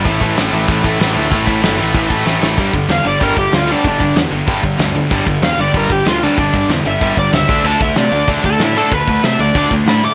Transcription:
<<
  \new Staff \with { instrumentName = "Lead electric guitar" } { \time 4/4 \key d \mixolydian \tempo 4 = 190 r1 | r1 | r4 f''8 d''8 bes'8 g'8 f'8 d'8 | d'4 r2. |
r4 f''8 d''8 bes'8 g'8 f'8 d'8 | d'4 r8 e''4 d''8 e''4 | a''8 e''8 d''4 r8 a'8 e'8 a'8 | b'4 e''8 d''8 d''8 r8 b''8 d'''8 | }
  \new Staff \with { instrumentName = "Distorted electric guitar" } { \clef bass \time 4/4 \key d \mixolydian <a, e a>8 <a, e a>8 <a, e a>8 <a, e a>8 <a, e a>8 <a, e a>8 <a, e a>8 <a, e a>8 | <a, e a>8 <a, e a>8 <a, e a>8 <a, e a>8 <a, e a>8 <a, e a>8 <a, e a>8 <a, e a>8 | <g, d g>4. <g, d g>4. <g, d g>4 | <g, d g>4. <g, d g>4. <g, d g>4 |
<g, d g>4. <g, d g>4. <g, d g>4 | <g, d g>4. <g, d g>4. <g, d g>8 <d a d'>8~ | <d a d'>4 <d a d'>4. <d a d'>4 <d a d'>8~ | <d a d'>4 <d a d'>4. <d a d'>4 r8 | }
  \new Staff \with { instrumentName = "Overdriven electric guitar" } { \clef bass \time 4/4 \key d \mixolydian <a, e a>8 <a, e a>8 <a, e a>8 <a, e a>8 <a, e a>8 <a, e a>8 <a, e a>8 <a, e a>8 | <a, e a>8 <a, e a>8 <a, e a>8 <a, e a>8 <a, e a>8 <a, e a>8 <a, e a>8 <a, e a>8 | <g, d g>8 <g, d>8 <g, d>8 <g, d>8 <g, d g>8 <g, d>8 <g, d>8 <g, d g>8 | <g, d>8 <g, d>8 <g, d>8 <g, d>8 <g, d g>8 <g, d>8 <g, d>8 <g, d>8 |
<g, d g>8 <g, d>8 <g, d>8 <g, d>8 <g, d g>8 <g, d>8 <g, d>8 <g, d g>8 | <g, d>8 <g, d>8 <g, d>8 <g, d>8 <g, d g>8 <g, d>8 <g, d>8 <d a d'>8 | <d a d'>8 <d a>8 <d a>8 <d a>8 <d a d'>8 <d a>8 <d a>8 <d a d'>8 | <d a>8 <d a>8 <d a>8 <d a>8 <d a d'>8 <d a>8 <d a>8 <d a>8 | }
  \new Staff \with { instrumentName = "Overdriven electric guitar" } { \clef bass \time 4/4 \key d \mixolydian <a, e a>8 <a, e a>8 <a, e a>8 <a, e a>8 <a, e a>8 <a, e a>8 <a, e a>8 <a, e a>8 | <a, e a>8 <a, e a>8 <a, e a>8 <a, e a>8 <a, e a>8 <a, e a>8 <a, e a>8 <a, e a>8 | <g, d g>8 <g, d>8 <g, d>8 <g, d>8 <g, d g>8 <g, d>8 <g, d>8 <g, d g>8 | <g, d>8 <g, d>8 <g, d>8 <g, d>8 <g, d g>8 <g, d>8 <g, d>8 <g, d>8 |
<g, d g>8 <g, d>8 <g, d>8 <g, d>8 <g, d g>8 <g, d>8 <g, d>8 <g, d g>8 | <g, d>8 <g, d>8 <g, d>8 <g, d>8 <g, d g>8 <g, d>8 <g, d>8 <d a d'>8 | <d a d'>8 <d a>8 <d a>8 <d a>8 <d a d'>8 <d a>8 <d a>8 <d a d'>8 | <d a>8 <d a>8 <d a>8 <d a>8 <d a d'>8 <d a>8 <d a>8 <d a>8 | }
  \new Staff \with { instrumentName = "Picked electric bass" } { \clef bass \time 4/4 \key d \mixolydian a,,8 a,,8 a,,8 a,,8 a,,8 a,,8 a,,8 d,8 | a,,8 a,,8 g,,8 a,,8 a,,8 a,,8 a,,8 a,,8 | g,,8 g,,8 e,8 g,,8 g,,8 g,,8 d,4 | g,,8 g,,8 e,8 g,,8 g,,8 g,,8 d,4 |
g,,8 g,,8 e,8 g,,8 g,,8 g,,8 d,4 | g,,8 g,,8 e,8 g,,8 g,,8 g,,8 cis,8 d,8 | d,8 d,8 c8 d,8 d,8 d,8 a,4 | d,8 d,8 c8 d,8 d,8 d,8 a,4 | }
  \new DrumStaff \with { instrumentName = "Drums" } \drummode { \time 4/4 <hho bd>8 bd8 <hho sn>4 <hho bd>8 bd8 <hho sn>4 | <hho bd>8 bd8 <hho sn>4 <hho bd>8 bd8 sn8 sn8 | <hho bd>8 <hho bd>8 <hho sn>8 hho8 <hho bd>8 <hho bd>8 <hho sn>8 hho8 | <hho bd>8 <hho bd>8 <hho sn>8 hho8 <hho bd>8 <hho bd>8 <hho sn>8 hho8 |
<hho bd>8 <hho bd>8 <hho sn>8 hho8 <hho bd>8 <hho bd>8 <hho sn>8 hho8 | <hho bd>8 <hho bd>8 <hho sn>8 hho8 <hho bd>8 <hho bd>8 <hho sn>8 <hho bd>8 | cymc8 <hho bd>8 <hho sn>8 hho8 <hho bd>8 <hho bd>8 <hho sn>8 hho8 | <hho bd>8 <hho bd>8 <hho sn>8 hho8 <hho bd>8 <hho bd>8 <hho sn>8 hho8 | }
>>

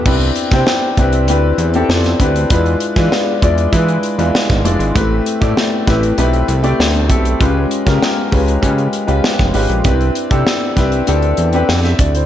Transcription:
<<
  \new Staff \with { instrumentName = "Grand piano" } { \time 4/4 \key c \major \tempo 4 = 98 << { b16 r2. r8. | r1 | r1 | r1 |
r2. <b' g''>16 <g' e''>16 d''16 <e' c''>16 | } \\ { <c' d' e' g' b'>8. <c' d' e' g' c''>8. <c' d' e' g' b'>8 <c' d' e' g' b'>8. <c' d' e' g' a'>8. <c' d' e' g' b'>8 | <gis d' e' f' b'>8. <gis d' e' f' b'>8. <gis d' e' f' d''>8 <gis d' e' f' b'>8. <gis d' e' f' b'>8. <gis d' e' f' d''>8 | <a c' e' g' b'>8. <a c' e' g' d''>8. <a c' e' g' b'>8 <a c' e' g' b'>8. <a c' e' g' d''>8. <a c' e' g' a'>8 | <aes des' f' g' ces''>8. <aes des' f' g' bes'>8. <aes des' f' g' ces''>8 <aes des' f' g' ces''>8. <aes des' f' g' ces''>8. <aes des' f' g' ces''>8 |
<c' d' e' g' b'>8. <c' d' e' g' a'>8. <c' d' e' g' b'>8 <c' d' e' g' a'>8. <c' d' e' g' b'>8. r8 | } >> }
  \new Staff \with { instrumentName = "Analog synth bass" } { \clef bass \time 4/4 \key c \major c,8 r16 c16 r8 c,8 d,8 e,8 f,8 d,8 | e,8 r16 e16 r8 e,8 e8 r16 e,16 r16 gis,,16 f,,16 gis,,16 | a,,8 r16 a,16 r8 a,,8 b,,8 c,8 d,8 b,,8 | des,8 r16 des16 r8 des,8 des8 r16 des,16 r16 f,,16 aes,,16 bes,,16 |
c,8 r16 c16 r8 c,8 d,8 e,8 f,8 d,8 | }
  \new DrumStaff \with { instrumentName = "Drums" } \drummode { \time 4/4 <cymc bd>16 hh16 hh16 <hh bd sn>16 sn8 <hh bd>16 hh16 hh8 hh16 hh16 sn16 <hh sn>16 <hh bd>16 hh16 | <hh bd>16 hh16 hh16 <hh bd sn>16 sn8 <hh bd>16 hh16 <hh bd>16 hh16 hh16 hh16 sn16 <hh bd sn>16 hh16 hh16 | <hh bd>8 hh16 <hh bd>16 sn8 <hh bd sn>16 hh16 hh16 hh16 hh16 hh16 sn16 hh16 <hh bd>16 hh16 | <hh bd>8 hh16 <hh bd sn>16 sn8 <hho bd>16 hh16 <hh bd>16 hh16 hh16 hh16 sn16 <bd sn>16 hho16 hh16 |
<hh bd>16 hh16 hh16 <hh bd>16 sn8 <hh bd sn>16 hh16 hh16 hh16 hh16 hh16 sn16 <hh sn>16 <hh bd>16 hh16 | }
>>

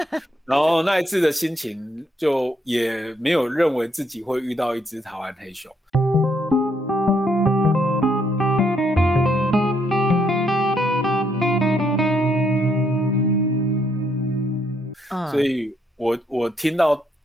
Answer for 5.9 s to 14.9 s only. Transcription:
<<
  \new Staff \with { instrumentName = "Clean electric guitar" } { \time 4/4 \key c \minor \tempo 4 = 159 g'8. c''8. aes'8 r8 g'4 f'8 | g'8. c''8. aes'8 r8 g'8 f'8 ees'8 | f'8. c''8. aes'8 r8 g'4 f'8 | g'8. b'8. g'8 r8 f'8 ees'8 d'8 |
ees'2. r4 | r1 | }
  \new Staff \with { instrumentName = "Ambient pad" } { \clef bass \time 4/4 \key c \minor << { <g ees'>1~ | <g ees'>1 | <aes f'>1 | <g d'>1 |
<c g ees'>1~ | <c g ees'>1 | } \\ { c1~ | c1~ | c1 | b,1 |
r1 | r1 | } >> }
  \new Staff \with { instrumentName = "Synth pluck" } { \clef bass \time 4/4 \key c \minor c8 ees4 c'4. g4 | c8 ees4 c'4. g4 | f,8 c4 aes4. f4 | r1 |
r1 | r1 | }
>>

